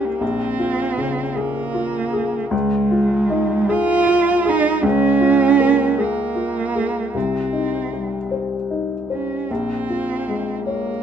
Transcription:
Already playing: upright piano C2 C4 D#4 G4
0.04 cello A#3
0.21 upright piano A#1, cello C4
0.59 upright piano F4
0.98 upright piano C#3
1.35 cello A#3, upright piano G#4
1.74 upright piano F4
2.13 upright piano G#4
2.51 upright piano C#2, cello G#3
2.91 upright piano F4
3.30 upright piano D#4
3.69 cello F4, upright piano G#4
4.07 upright piano F4
4.45 cello D#4, upright piano G#4
4.83 upright piano C#2, cello C#4
5.20 upright piano F4
5.60 upright piano A#3
5.98 cello A#3, upright piano G#4
6.35 upright piano F4
6.75 upright piano G#4
7.14 upright piano C2, cello C4
7.53 upright piano D#4
7.93 upright piano G3
8.31 upright piano C5
8.71 upright piano D#4
9.10 cello C#4, upright piano C5
9.51 upright piano A#1, cello C4
9.89 upright piano F4
10.28 upright piano G#3
10.66 cello A#3, upright piano C#5

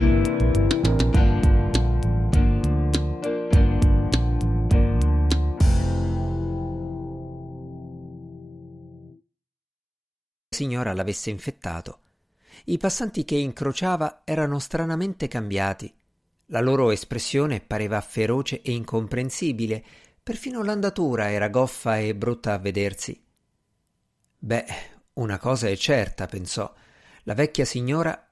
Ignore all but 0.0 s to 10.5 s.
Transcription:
Already playing: nylon-string guitar C3 E3 A#3, upright piano E3 D4 A#4, clean electric guitar E4, ambient pad A#4 D5 E5 C6
0.00 nylon-string guitar D4
0.10 fingered electric bass G1
0.25 closed hi-hat
0.40 fingered electric bass A#1, closed hi-hat
0.54 fingered electric bass G1, closed hi-hat
0.71 snare
0.83 fingered electric bass A1, upright piano E3 C4 D4 A#4, snare, closed hi-hat
0.99 fingered electric bass A#1, snare, closed hi-hat
1.13 fingered electric bass G1, nylon-string guitar G2 D3 F3, kick, closed hi-hat
1.17 nylon-string guitar A#3 D4
1.43 fingered electric bass G1, kick, closed hi-hat
1.73 fingered electric bass A#1, snare, closed hi-hat
2.03 fingered electric bass A1, closed hi-hat
2.32 fingered electric bass G1, nylon-string guitar D3 F3 A#3, kick, closed hi-hat
2.36 nylon-string guitar D4
2.63 fingered electric bass D2, closed hi-hat
2.94 snare, closed hi-hat
3.22 nylon-string guitar F3 A#3 D4, closed hi-hat
3.50 fingered electric bass G1, nylon-string guitar G2 D3 F3, kick, closed hi-hat
3.55 nylon-string guitar A#3 D4
3.82 fingered electric bass G1, kick, closed hi-hat
4.12 fingered electric bass A#1, snare, closed hi-hat
4.41 fingered electric bass A1, closed hi-hat
4.70 fingered electric bass G1, nylon-string guitar D3 F3 A#3, kick, closed hi-hat
4.74 nylon-string guitar D4
5.01 fingered electric bass D2, closed hi-hat
5.31 snare, closed hi-hat
5.57 fingered electric bass F1, nylon-string guitar F2 C3, kick, crash
5.63 nylon-string guitar E3 A3
5.67 nylon-string guitar C4

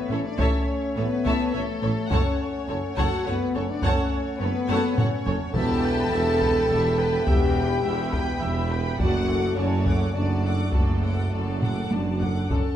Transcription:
Already playing: woodwind section A3 A4 C#5 E5, french horn section B3, violin section B4
0.09 tuba A1, double bass section A1, cello section A2, french horn section C#4, viola section A4 C#5, violin section A4 C#5
0.25 french horn section D4, violin section D5
0.38 tuba A1, double bass section A1, cello section A2, french horn section C#4, viola section A4 C#5, violin section C#5 E5 A5, taiko
0.96 tuba A1, double bass section A1, cello section A2, french horn section B3, violin section A4 B4 C#5, viola section A4 C#5
1.24 double bass section A1, tuba A1, cello section A2, viola section A4 C#5, violin section E5 A5, taiko
1.52 double bass section A1, tuba A1, cello section A2, french horn section A3, viola section A4 C#5, violin section A4 C#5 E5
1.82 tuba A1, double bass section A1, cello section A2, violin section A4 C#5, viola section A4 C#5
2.10 double bass section F#1, tuba F#1, cello section F#2, woodwind section A3 A4 C#5 F#5, french horn section C#4, viola section A4 C#5, violin section C#5 F#5 A5, taiko
2.68 tuba F#1, double bass section F#1, cello section F#2, violin section A4 C#5, viola section A4 C#5
2.96 tuba F#1, double bass section F#1, cello section F#2, french horn section F#4, viola section A4 C#5, violin section F#5 A5, taiko
3.26 tuba F#1, double bass section F#1, cello section F#2, french horn section B3, viola section A4 C#5, violin section B4 C#5 F#5
3.54 double bass section F#1, tuba F#1, cello section F#2, french horn section C#4, viola section A4 C#5, violin section A4 C#5
3.70 french horn section D4, violin section D5
3.83 double bass section F#1, tuba F#1, cello section F#2, french horn section C#4, viola section A4 C#5, violin section C#5 F#5 A5, taiko
4.40 double bass section F#1, tuba F#1, cello section F#2, french horn section B3, viola section A4 C#5, violin section A4 B4 C#5
4.69 double bass section F#1, tuba F#1, cello section F#2, viola section A4 C#5, violin section F#5 A5, taiko high
4.96 double bass section F#1, tuba F#1, cello section F#2, french horn section C#4, viola section A4 C#5, violin section C#5 F#5, taiko low-mid
5.26 tuba F#1, double bass section F#1, cello section F#2, violin section A4 C#5, viola section A4 C#5, taiko low
5.53 double bass section E1, tuba E1, cello section E2, woodwind section B3 G4 B4 E5, viola section G4 E5, french horn section A4, violin section G5 A5 B5, taiko
5.84 viola section B4 G5, violin section G5 B5
6.12 double bass section E1, tuba E1, cello section E2, viola section G4 E5, violin section G5 B5
6.41 viola section B4 G5, violin section G5 B5, taiko
6.69 double bass section E1, tuba E1, cello section E2, viola section G4 E5, violin section G5 B5
6.98 viola section B4 G5, violin section G5 B5
7.26 double bass section E1, tuba E1, cello section E2, french horn section G4, viola section G4 E5, violin section G5 B5, taiko
7.56 viola section B4 G5, violin section G5 B5
7.84 double bass section E1, tuba E1, cello section E2, viola section G4 E5, violin section G5 B5
8.12 french horn section G4, viola section B4 G5, violin section G5 B5, taiko
8.41 double bass section E1, tuba E1, cello section E2, viola section G4 E5, violin section G5 B5
8.70 viola section B4 G5, violin section G5 B5
8.99 double bass section F#1, tuba F#1, cello section F#2, woodwind section A3 F#4 A4 F#5, viola section F#4 D5, french horn section F#4, violin section F#5 A5, taiko
9.27 viola section A4 F#5, violin section F#5 D6
9.56 double bass section F#1, tuba F#1, cello section F#2, french horn section C#4, viola section F#4 D5, violin section C#5 A5
9.85 viola section A4 F#5, violin section F#5 D6, taiko
10.14 double bass section F#1, tuba F#1, cello section F#2, french horn section D4, viola section F#4 D5, violin section D5 A5
10.43 viola section A4 F#5, violin section F#5 D6
10.72 double bass section F#1, tuba F#1, cello section F#2, french horn section A3, viola section F#4 D5, violin section A4 A5, taiko
11.02 viola section A4 F#5, violin section F#5 D6
11.32 double bass section F#1, tuba F#1, cello section F#2, viola section F#4 D5, violin section A5
11.61 viola section A4 F#5, violin section F#5 D6, taiko low-mid
11.90 double bass section F#1, tuba F#1, cello section F#2, french horn section D4, viola section F#4 D5, violin section A5, taiko high
12.20 viola section A4 F#5, violin section F#5 D6, taiko low
12.49 double bass section F#1, cello section F#2, french horn section C#4, viola section A4, violin section C#5 A5, taiko

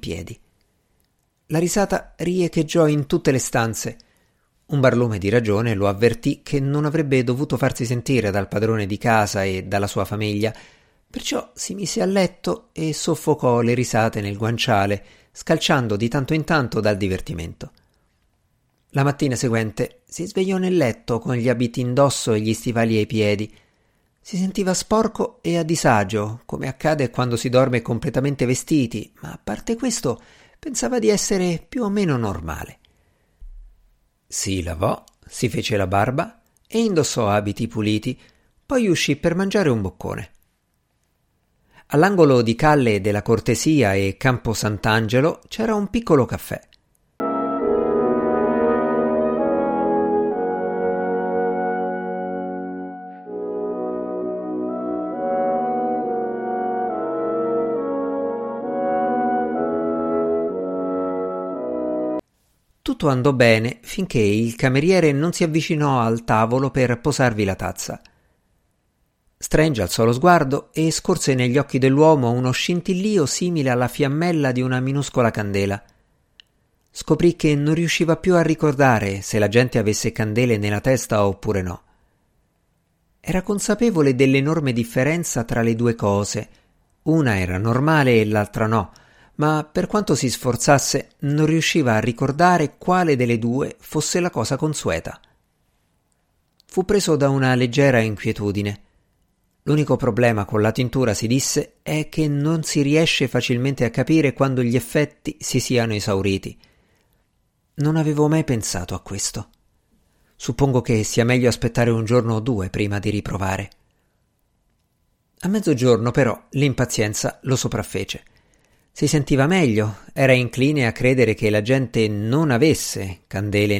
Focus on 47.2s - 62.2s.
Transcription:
Already playing: tuba C#2, euphonium C#4, french horn section A#4
47.20 trombone A#3, flugelhorn E5
47.60 tuba D#2, trombone B3, euphonium B3, french horn section G#4, flugelhorn D#5
48.03 french horn section F#4
48.27 french horn section G#4
48.47 euphonium A#3, french horn section A#4
48.91 french horn section B4
49.16 french horn section D#5
49.37 tuba E2, euphonium G#3, trombone C#4, french horn section C#5, flugelhorn G#5
49.85 french horn section G#4
50.31 tuba F#2, euphonium A#3, trombone C#4, french horn section A#4, flugelhorn F#5
53.27 tuba B1, trombone B3, euphonium B3, french horn section G#4, flugelhorn D#5
53.74 french horn section F#4
54.23 trombone B3, euphonium D#4, flugelhorn D#5
54.69 flugelhorn E5
55.13 tuba D#2, euphonium D#4, french horn section C#5, flugelhorn F#5
55.57 french horn section B4
56.00 tuba C#2, trombone A#3, euphonium F#4, french horn section A#4, flugelhorn F#5
56.89 trombone G#3, euphonium E4, flugelhorn E5
57.33 trombone A#3
57.76 trombone C#4, euphonium C#4, flugelhorn C#5
58.19 euphonium A#3
58.62 tuba D#2, trombone B3, euphonium B3, french horn section C#5, flugelhorn F#5
59.08 french horn section B4
59.32 french horn section A#4
59.54 tuba E2, trombone C#4, french horn section G#4, flugelhorn E5
60.47 tuba F#2, trombone C#4, euphonium C#4, french horn section A#4, flugelhorn E5
61.53 tuba B1, trombone B3, euphonium D#4, french horn section B4, flugelhorn D#5

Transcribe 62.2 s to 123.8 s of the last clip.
Tutto andò bene finché il cameriere non si avvicinò al tavolo per posarvi la tazza. Strange alzò lo sguardo e scorse negli occhi dell'uomo uno scintillio simile alla fiammella di una minuscola candela. Scoprì che non riusciva più a ricordare se la gente avesse candele nella testa oppure no. Era consapevole dell'enorme differenza tra le due cose. Una era normale e l'altra no, ma per quanto si sforzasse non riusciva a ricordare quale delle due fosse la cosa consueta. Fu preso da una leggera inquietudine. L'unico problema con la tintura, si disse, è che non si riesce facilmente a capire quando gli effetti si siano esauriti. Non avevo mai pensato a questo. Suppongo che sia meglio aspettare un giorno o due prima di riprovare. A mezzogiorno, però, l'impazienza lo sopraffece. Si sentiva meglio, era incline a credere che la gente non avesse candele